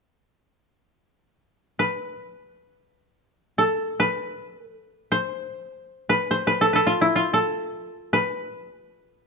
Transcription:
koto
1.79 B4
3.58 A4
4.00 B4
4.56 A#4
4.69 A4
5.12 C5
6.09 B4
6.31 C5
6.47 B4
6.61 A4
6.73 A4 B4
6.87 F4
7.01 E4
7.16 F4
7.33 A4
8.13 B4

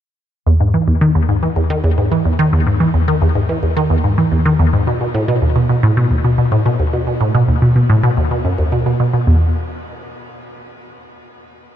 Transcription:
synth arpeggio sound
0.47 E2
0.60 G#2
0.74 E3
0.88 E2
1.01 D#3
1.15 E2
1.29 G#2
1.43 E3
1.56 E2
1.70 D#3
1.84 E2
1.98 G#2
2.12 E3
2.25 E2
2.39 D#3
2.53 E2
2.67 G#2
2.80 E3
2.94 E2
3.08 D#3
3.22 E2
3.35 G#2
3.49 E3
3.63 E2
3.77 D#3
3.90 E2
4.04 G#2
4.18 E3
4.32 E2
4.46 D#3
4.59 E2
4.73 G#2
4.87 B2
5.01 B2
5.14 A2
5.28 B2
5.42 D#2
5.56 B2
5.69 B2
5.83 A2
5.97 B2
6.11 D#2
6.25 B2
6.38 B2
6.52 A2
6.66 B2
6.79 D#2
6.93 B2
7.07 B2
7.21 A2
7.35 B2
7.48 D#2
7.62 B2
7.76 B2
7.90 A2
8.03 B2
8.17 D#2
8.31 B2
8.45 F#2
8.58 D#2
8.72 B2
8.86 B2
9.00 B2
9.13 B2
9.27 E2

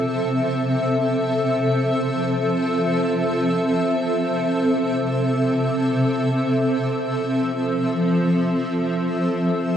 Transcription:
ambient pad
Already playing: C3 C4 A4 E5
1.34 F3
3.99 C3
6.65 F3
9.29 C3

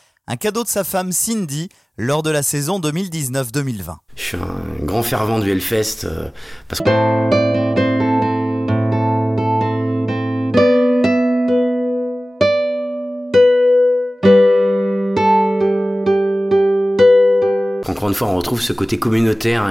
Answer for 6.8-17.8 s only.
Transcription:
nylon-string guitar
6.85 A2 C4 A4 C5
7.32 D5
7.54 C4
7.76 C4 C5
8.00 A4
8.22 C4
8.68 A2
8.92 A4
9.38 A4
9.61 C4
10.08 C4
10.54 B3 D5
11.04 E5
11.48 B4
12.41 D5
13.34 B4
14.23 G3 B4
15.16 A4
15.60 G4
16.06 G4
16.51 G4
16.99 B4
17.42 G4

